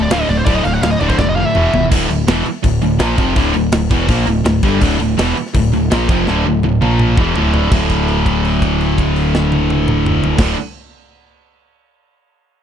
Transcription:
Already playing: D3
0.02 D5
0.10 D1 D2 A2 D3 F5, snare, crash
0.21 D#5
0.28 D1 D2 A2 D3 D5, crash
0.38 C5
0.46 D1 D2 A2 D3 D5, kick, crash
0.54 D#5
0.64 D1 D2 A2 D3 F5, crash
0.73 F#5
0.82 D1 D2 A2 D3 F5, snare, crash
0.92 D#5
0.99 D1 D2 A2 D3 D5, crash
1.10 C5, kick, snare
1.18 F1 D2 A2 D3 D5, kick, snare
1.29 D#5
1.36 D2 A2 D3 F5
1.46 E5
1.55 E1 E2 B2 E3, mid tom
1.73 D#1 E2 B2 E3, floor tom
1.91 D1 D2 A2 D3, kick, crash
2.09 D1 D2 A2, crash
2.27 E1 E2 B2 E3, snare, crash
2.46 muted picked electric bass stroke, muted overdriven electric guitar stroke, muted distorted electric guitar stroke, crash
2.64 D1 D2 A2, kick, crash
2.81 D1 D2 A2, crash
2.99 A#1 A#2 F3 A#3, snare, crash
3.17 F1 F2 C3 F3, kick, crash
3.35 D1 D2 A2 D3, kick, crash
3.54 D1 D2 A2, crash
3.72 D1 D2 A2, snare, crash
3.89 E1 E2 B2 E3, kick, crash
4.07 A#1 A#2 F3 A#3, kick, crash
4.25 D1 D2 A2, crash
4.43 D1 D2 A2, snare, crash
4.63 G1 G2 D3 G3, kick, crash
4.81 D1 D2 A2 D3, kick, crash
4.99 D1 D2 A2, crash
5.17 E1 E2 B2 E3, snare, crash
5.35 muted overdriven electric guitar stroke, muted picked electric bass stroke, muted distorted electric guitar stroke, crash
5.46 snare
5.54 D1 D2 A2, kick, crash
5.72 D1 D2 A2, crash
5.90 A#1 A#2 F3 A#3, snare, crash
6.09 F1 F2 C3 F3, kick, crash
6.27 D1 D2 A2 D3, snare
6.46 D1 D2 A2
6.63 D1 D2 A2, high tom
6.81 A#1 A#2 F3 A#3, high tom
6.99 mid tom
7.17 E1 E2 B2 E3, kick
7.36 D1 D2 A2 D3, floor tom
7.54 floor tom
7.70 D1 D2 A2, kick, crash
7.74 D3
7.90 kick, crash
8.08 crash
8.26 kick, crash
8.45 crash
8.62 kick, crash
8.81 crash
8.98 kick, crash
9.16 crash
9.35 snare
9.52 high tom
9.70 high tom
9.88 mid tom
10.06 mid tom
10.24 floor tom
10.37 D1 D2 A2 D3, kick, snare, crash

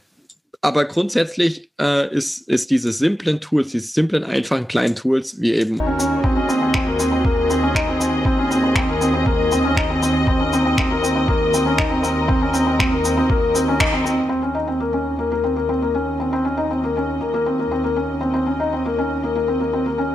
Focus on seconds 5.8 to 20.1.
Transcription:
Already playing: D#2 C#4 F#4 A#4 C#5
5.86 C#4
5.99 C#4, shaker
6.24 D#2 C4 G#4 D#5, kick
6.36 C#4
6.49 C4, shaker
6.61 C4
6.74 C4, finger snap, kick
6.87 A#3
6.99 C4, shaker
7.12 C4
7.25 A#3, kick
7.50 C4, shaker
7.63 C#4
7.75 D#4, finger snap, kick
7.88 C4
8.00 C4, shaker
8.25 C4, kick
8.38 C#4
8.51 C4, shaker
8.64 C4
8.76 C4, finger snap, kick
8.89 A#3
9.01 C4, shaker
9.14 C4
9.26 A#3, kick
9.52 C4, shaker
9.65 C#4
9.77 D#4, finger snap, kick
9.90 C4
10.02 C4, shaker
10.27 C4 A#4, kick
10.40 C#4
10.53 C4, shaker
10.65 C4
10.78 C4, finger snap, kick
10.91 A#3
11.03 C4, shaker
11.16 C4
11.28 A#3, kick
11.54 C4, shaker
11.66 C#4
11.78 D#4, finger snap, kick
11.90 C4
12.03 C4, shaker
12.28 C4, kick
12.42 C#4
12.54 C4, shaker
12.66 C4
12.79 C4, finger snap, kick
12.92 A#3
13.05 C4, shaker
13.17 C4
13.30 A#3, kick
13.55 C4, shaker
13.68 C#4
13.80 D#4, finger snap, kick
13.92 C4
14.04 C4, shaker
14.29 D#2 C4 C#4 F#4 A#4 D#5
14.42 C#4
14.55 D#4
14.68 C4
14.80 A#3
14.93 C#4
15.19 A#3
15.32 A#3
15.44 C4
15.56 A#3
15.69 C4
15.82 A#3
15.95 C#4
16.20 C4
16.33 C4
16.45 C#4
16.57 D#4
16.71 C4
16.84 A#3
16.97 C#4
17.21 A#3
17.34 A#3
17.46 C4
17.59 A#3
17.71 C4
17.84 A#3
17.96 C#4
18.21 C4
18.34 C4
18.46 C#4
18.60 D#4
18.73 C4
18.86 A#3
18.99 C#4
19.23 A#3
19.35 A#3
19.48 C4
19.60 A#3
19.73 C4
19.86 A#3
19.98 C#4

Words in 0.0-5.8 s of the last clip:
Aber grundsätzlich äh, ist, ist diese simplen Tools, diese simplen, einfachen kleinen Tools wie eben